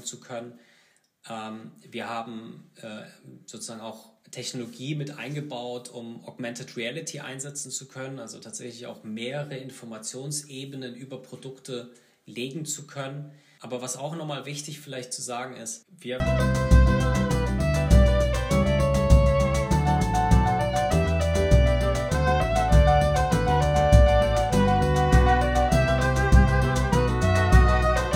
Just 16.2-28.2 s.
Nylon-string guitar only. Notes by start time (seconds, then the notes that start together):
Already playing: C3 G3 B3 E4
16.39 G3 B3 E4
16.71 G2
16.86 G3 B3 E4
17.14 G3 D4 E4
17.31 B2
17.46 G3 D4 E4
17.90 B2 G3 D4 E4
18.51 C#3 G3 A3 E4
18.94 G3 A3 E4
19.11 C#3
19.39 G3 A3 E4
19.71 D3 F#3 C4 E4
19.86 F#3 C4 E4
20.30 A2 F#3 C4 E4
20.91 E3 A3 D4 G4
21.34 A3 D4 G4
21.51 B2
21.81 A3 D4 G4
22.12 D3 A3 C4 F#4
22.26 A3 C4 F#4
22.55 A3 C4 F#4
22.72 A2
23.01 A3 C4 F#4
23.31 D3
23.47 A3 C4 F#4
23.75 A3 C4 F#4
23.92 A2
24.20 A3 C4 F#4
24.52 G3 B3 D4 F#4
24.67 B3 D4 F#4
25.12 D3 B3 D4 F#4
25.72 C3 B3 E4 G4
26.17 E4 G4
26.32 G3
26.61 B3 E4 G4
26.91 B2 A3 D#4 F#4
27.07 A3 D#4 F#4
27.52 F#3 A3 D#4 F#4